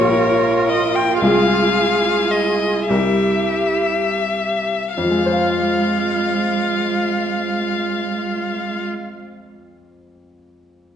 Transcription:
Already playing: A#1 A#3 F4 G4 A#4 C#5
0.69 D#5
0.95 G5
1.20 C2 G#3 F4 G#4 F5
2.31 D#5
2.89 C2 G3 E4 G4 A#4 E5
4.96 F2 G#3 F4 F5
5.04 F3
5.11 G#3
5.19 F4
5.26 C5
5.32 F5

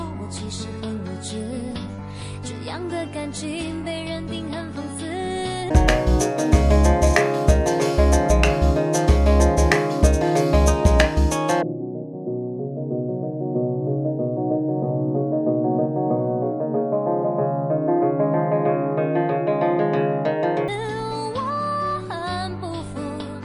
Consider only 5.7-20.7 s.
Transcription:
Already playing: C#3 D#3 B3 D#4
5.74 F#1 F#3, kick, shaker
5.88 B2, finger snap, open hi-hat, shaker
6.06 B1, open hi-hat
6.20 C#3, shaker
6.38 D#3, open hi-hat, shaker
6.52 C#2 C#3 D#3 C#4 F4, kick, open hi-hat, shaker
6.70 G#3, open hi-hat
6.84 F3, shaker
7.01 C#2 G#3, open hi-hat, shaker
7.06 shaker
7.09 shaker
7.13 C#3, finger snap, open hi-hat, shaker
7.17 shaker
7.33 open hi-hat
7.48 C#2 D#3, kick, shaker
7.66 F3, open hi-hat, shaker
7.80 C#3, open hi-hat, shaker
7.98 C#2 G#3, open hi-hat
8.12 F3, shaker
8.29 B1 G#3, shaker
8.43 C#3, finger snap, open hi-hat, shaker
8.61 C#2, open hi-hat
8.76 D#3
8.94 F3, open hi-hat, shaker
9.08 C#2 C#3, kick, open hi-hat, shaker
9.26 G#3, open hi-hat
9.40 F3, shaker
9.57 C#2 G#3, open hi-hat, shaker
9.71 C#3, finger snap, open hi-hat, shaker
9.90 open hi-hat
10.03 C#2 D#3, kick, shaker
10.13 shaker
10.21 F3, open hi-hat
10.22 open hi-hat
10.24 open hi-hat
10.26 open hi-hat
10.29 open hi-hat
10.31 open hi-hat
10.33 C#3, open hi-hat
10.36 open hi-hat, shaker
10.53 C#2 G#3, open hi-hat
10.67 D#4, shaker
10.85 B1 G#3, kick, open hi-hat, shaker
10.99 D#3, finger snap, open hi-hat, shaker
11.17 C#2, open hi-hat
11.31 C#4, shaker
11.48 F3, open hi-hat, shaker
11.62 B2 C#3 B3 D#4
11.81 F#3
11.94 D#3
12.13 F#3
12.26 B2
12.59 C#3
12.77 D#3
12.90 B2
13.09 F#3
13.23 D#3
13.40 F#3
13.55 B2
13.87 C#3
14.05 D#3
14.19 B2 A#3
14.37 F#3
14.51 D#3
14.68 F#3
14.82 B2
15.14 C#3
15.32 D#3
15.46 B2
15.64 F#3
15.78 D#3
15.96 F#3
16.10 B2
16.42 C#3
16.60 D#3
16.74 C#3 D#3 C#4 F4
16.92 G#3
17.06 F3
17.24 G#3
17.38 C#3
17.70 D#3
17.88 F3
18.02 C#3
18.19 G#3
18.33 F3
18.51 G#3
18.65 C#3
18.97 D#3
19.15 F3
19.29 C#3
19.47 G#3
19.61 F3
19.79 G#3
19.93 C#3
20.25 D#3
20.43 F3
20.57 C#3

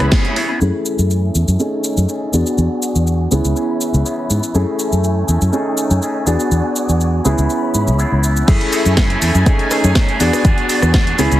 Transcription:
Already playing: E3 B3 C#4 E4 G#4 C#5 B5
0.00 C#2, cross-stick, closed hi-hat, tambourine
0.11 E3 B3 C#4 G#4, kick, snare, open hi-hat, tambourine
0.25 closed hi-hat
0.36 E3 B3 C#4 G#4, open hi-hat, tambourine
0.49 B3 C#4 G#4, tambourine
0.60 F#2 E3 A3 C#4 E4 G#4 G#5, cabasa
0.86 cabasa
0.99 F#2, cabasa
1.10 cabasa
1.35 E2, cabasa
1.48 F#2, cabasa
1.59 D#3 A3 C#4 D#4 G#4 C#5, cabasa
1.84 cabasa
1.97 F#2, cabasa
2.08 D#3 A3 C#4 G#4, cabasa
2.32 E2 F#3 B3 D4 F#4 G#4 D5, cabasa
2.46 cabasa
2.58 E2, cabasa
2.82 cabasa
2.95 E2, cabasa
3.07 cabasa
3.31 C#2 B3 C#4 E4 G#4 C#5 B5, cabasa
3.45 C#2, cabasa
3.56 E3 B3 C#4 G#4, cabasa
3.81 cabasa
3.94 C#2, cabasa
4.05 E3 B3 C#4 G#4, cabasa
4.30 G#2, cabasa
4.43 cabasa
4.54 F#2 E3 A3 C#4 E4 G#4 G#5, cabasa
4.79 cabasa
4.92 F#2, cabasa
5.04 cabasa
5.28 E2 A3 C#4 G#4, cabasa
5.41 F#2, cabasa
5.52 D#3 A3 C#4 D#4 G#4 C#5, cabasa
5.78 cabasa
5.90 F#2, cabasa
6.02 D#3 A3 C#4 G#4, cabasa
6.26 E2 F#3 B3 D4 F#4 G#4 D5, cabasa
6.40 cabasa
6.51 E2, cabasa
6.76 cabasa
6.89 E2, cabasa
7.01 cabasa
7.24 C#2 E3 B3 C#4 E4 G#4 C#5 B5, cabasa
7.38 C#2, cabasa
7.50 cabasa
7.74 G#2, cabasa
7.87 C#2, cabasa
7.98 E3 B3 E4 G#4, cabasa
8.12 C#2
8.24 cabasa
8.36 cabasa
8.47 F#2 E3 A3 C#4 E4 G#4 G#5, kick, closed hi-hat, crash, cabasa
8.61 closed hi-hat
8.72 E3 A3 C#4 G#4, open hi-hat, cabasa
8.86 F#2, closed hi-hat, cabasa
8.97 E3 A3 C#4 G#4, kick, snare, closed hi-hat, cabasa
9.10 closed hi-hat
9.21 E2 E3 A3 C#4 G#4, open hi-hat, cabasa
9.34 F#2 A3 C#4 G#4, closed hi-hat, cabasa
9.46 D#3 A3 C#4 D#4 G#4 C#5, kick, closed hi-hat, cabasa
9.59 A3 C#4 G#4, closed hi-hat
9.70 D#3 A3 C#4 G#4, cross-stick, open hi-hat, cabasa
9.84 F#2, closed hi-hat, cabasa
9.95 D#3 A3 C#4 G#4, kick, snare, closed hi-hat, cabasa
10.09 closed hi-hat
10.19 E2 F#3 B3 D4 F#4 G#4 D5, open hi-hat, cabasa
10.33 cross-stick, open hi-hat, cabasa
10.44 E2 F#3 B3 D4 G#4, kick, closed hi-hat, cabasa
10.58 closed hi-hat
10.69 F#3 B3 D4 G#4, open hi-hat, cabasa
10.82 E2, cross-stick, closed hi-hat, cabasa
10.94 F#3 D4 G#4, kick, snare, closed hi-hat, cabasa
11.07 closed hi-hat
11.18 C#2 E3 B3 C#4 E4 G#4 C#5 B5, open hi-hat, cabasa
11.31 C#2 B3 C#4 G#4, closed hi-hat, cabasa

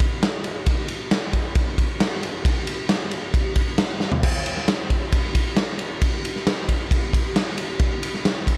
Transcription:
0.00 kick, ride
0.23 snare, ride
0.44 ride
0.66 kick, ride
0.88 ride
1.11 snare, ride
1.33 kick, ride
1.55 kick, ride
1.78 kick, ride
2.00 snare, ride
2.23 ride
2.45 kick, ride
2.67 ride
2.89 snare, ride
3.11 ride
3.34 kick, ride
3.55 kick, ride
3.78 snare, ride
4.00 snare
4.12 floor tom
4.23 kick, crash
4.46 ride
4.57 snare
4.68 snare, ride
4.90 kick, ride
5.12 kick, ride
5.35 kick, ride
5.56 snare, ride
5.79 ride
6.01 kick, ride
6.25 ride
6.36 snare
6.47 snare, ride
6.69 kick, ride
6.91 kick, ride
7.13 kick, ride
7.36 snare, ride
7.58 ride
7.79 kick, ride
8.03 ride
8.14 snare
8.25 snare, ride
8.47 kick, ride

